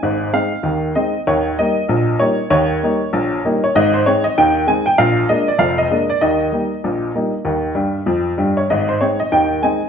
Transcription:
X:1
M:2/4
L:1/16
Q:"Swing 16ths" 1/4=97
K:Ab
V:1 name="Upright piano"
a2 f4 e2 | d2 e4 d2 | d6- d d | e c d e g2 a g |
f2 e =d f e2 d | e8- | e4 z3 d | e c d e g2 a2 |]
V:2 name="Upright piano" clef=bass
[A,,,A,,]2 [A,CE]2 [E,,E,]2 [A,CE]2 | [E,,E,]2 [G,B,E]2 [B,,,B,,]2 [G,B,E]2 | [E,,E,]2 [G,B,E]2 [B,,,B,,]2 [G,B,E]2 | [A,,,A,,]2 [A,CE]2 [E,,E,]2 [A,CE]2 |
[B,,,B,,]2 [A,B,=D]2 [F,,,F,,]2 [A,B,D]2 | [E,,E,]2 [G,B,E]2 [B,,,B,,]2 [G,B,E]2 | [E,,E,]2 [G,,G,]2 [F,,F,]2 [G,,G,]2 | [A,,,A,,]2 [A,CE]2 [E,,E,]2 [A,CE]2 |]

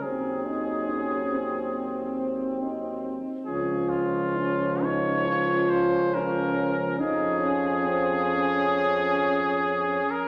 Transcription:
X:1
M:4/4
L:1/16
Q:1/4=70
K:Db
V:1 name="Cornet"
A12- A2 z2 | A2 F4 d4 c2 B4 | A12- A3 B |]
V:2 name="Euphonium"
C2 E2 D2 C6 E2 z2 | F4 D2 E2 F4 D4 | E2 D2 C2 D8 z2 |]
V:3 name="French horn section"
C16 | D16 | D16 |]
V:4 name="Trombone" clef=bass
G,12- G,2 z2 | F,16 | F,12- F,2 z2 |]
V:5 name="Tuba" clef=bass
E,,12- E,,2 z2 | D,,16 | F,,12- F,,2 z2 |]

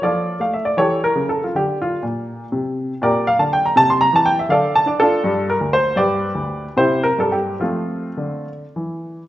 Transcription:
X:1
M:6/8
L:1/16
Q:3/8=81
K:Bblyd
V:1 name="Grand piano"
[FAd]3 f e d [GA^c]2 B2 A F | G2 F2 z8 | [K:F] [GBd]2 f a g b a c' b a g e | [Adf]2 a d [DFA]4 B2 c2 |
[G=Bd]6 [EGc]2 _B A G2 | [A,CF]6 z6 |]
V:2 name="Grand piano" clef=bass
F,3 A,3 E,3 ^C,3 | D,4 B,,4 C,4 | [K:F] B,,3 D,3 C,3 E,3 | D,3 D3 G,,3 D,,3 |
G,,3 D,,3 C,3 G,,3 | F,4 D,4 E,4 |]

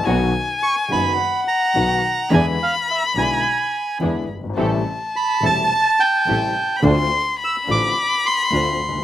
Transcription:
X:1
M:4/4
L:1/16
Q:1/4=106
K:Am
V:1 name="Violin"
^g8 ^f8 | b12- b2 z2 | a12- a3- a/2 b/2 | c'4 b12 |]
V:2 name="Bandoneon"
z4 ^c'2 b4 _b6 | ^g2 f2 e2 g6 z4 | z4 b2 a4 g6 | z4 e'2 d'4 c'6 |]
V:3 name="String section"
[B,^D^F]2 z4 [B,DF]2 z4 [B,DF]2 z2 | [DE^G]2 z4 [DEG]2 z4 [DEG]2 z2 | [CGA]2 z4 [CGA]2 z4 [CGA]2 z2 | [DFc]2 z4 [DFc]2 z4 [DFc]2 z2 |]
V:4 name="Grand piano" clef=bass
[B,,,B,,^D,^F,B,^F]2 z4 [^F,,,^F,,D,F,B,F]2 z4 [B,,,B,,D,F,B,F]2 z2 | [E,,D,E,^G,B,E]2 z4 [B,,,B,,D,G,B,E]2 z4 [E,,D,E,G,B,E]2 z/2 ^F,,,/2 =G,,,/2 ^G,,,/2 | [A,,,A,,C,G,A,E]2 z4 [E,,,E,,C,G,A,E]2 z4 [A,,,A,,C,G,A,E]2 z2 | [D,,D,A,CF]2 z4 [A,,,A,,D,A,CF]2 z4 [D,,D,A,CF]2 z/2 ^C,,/2 D,,/2 z/2 |]
V:5 name="Double bass" clef=bass
B,,,2 z4 ^F,,,2 z4 B,,,2 z2 | E,,2 z4 B,,,2 z4 E,,2 G,,,2 | A,,,2 z4 E,,,2 z4 A,,,2 z2 | D,,2 z4 A,,,2 z4 D,,2 D,,2 |]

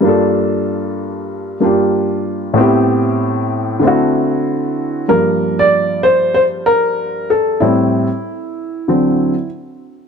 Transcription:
X:1
M:4/4
L:1/16
Q:"Swing 16ths" 1/4=95
K:Gm
V:1 name="Upright piano"
[G,,B,DFA]8- [G,,B,DFA]2 [G,,B,DFG]6 | [A,,=B,C=EG]8 [D,A,CE^F]8 | B3 d3 c2 c2 B4 A2 | =E12 z4 |]
V:2 name="Upright piano" clef=bass
z16 | z16 | [G,,F,B,]16 | [A,,G,C]2 z6 [D,^F,C]2 z6 |]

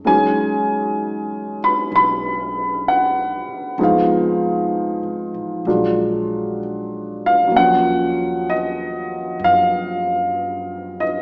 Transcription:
X:1
M:4/4
L:1/8
Q:"Swing" 1/4=64
K:Ebm
V:1 name="Upright piano"
^g3 =b b2 ^f2 | f6 z f | g2 e2 f3 e |]
V:2 name="Upright piano"
[^F,^G,^C^D]8 | [F,A,CE]4 [G,A,=DF]4 | [F,G,B,D]8 |]
V:3 name="Upright bass" clef=bass
=E,,4 =B,,,3 z | F,,,2- (3F,,, A,,, =A,,, B,,,4 | E,,4 G,,4 |]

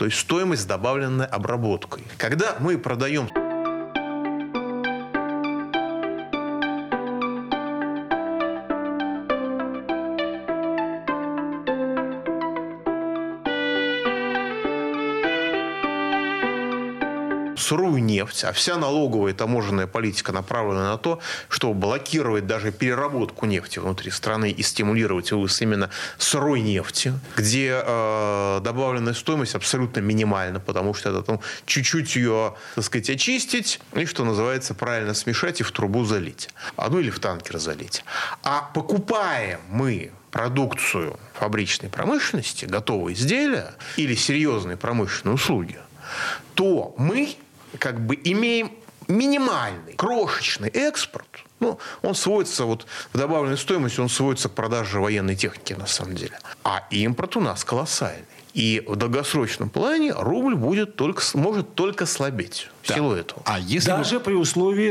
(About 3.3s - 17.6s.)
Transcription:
X:1
M:4/4
L:1/16
Q:1/4=101
K:G
V:1 name="Synth arpeggio sound"
G z d' z g z G z d' z g z G z d' z | g z G z d' z g z G z d' z g z G z | g z d z E z g z d z E z g z d z | E z a z c z E z a z E z c b B z |
G z d' z g z G z d' z g z G z d' z | g z G z d' z g z G z d' z g z G z |]
V:2 name="Viola"
z16 | z16 | z16 | z16 |
z4 B4 G3 A3 A2 | B2 G12 z2 |]
V:3 name="Grand piano"
E4 D4 B,4 D4 | E4 D4 B,4 D4 | E4 D4 C4 E4 | E4 D4 C4 E4 |
E4 D4 B,4 D4 | E4 D4 B,4 D4 |]
V:4 name="Analog synth bass" clef=bass
G,,,16- | G,,,16 | C,,16 | A,,,16 |
G,,,16- | G,,,16 |]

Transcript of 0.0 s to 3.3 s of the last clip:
то есть стоимость, добавленная обработкой. Когда мы продаем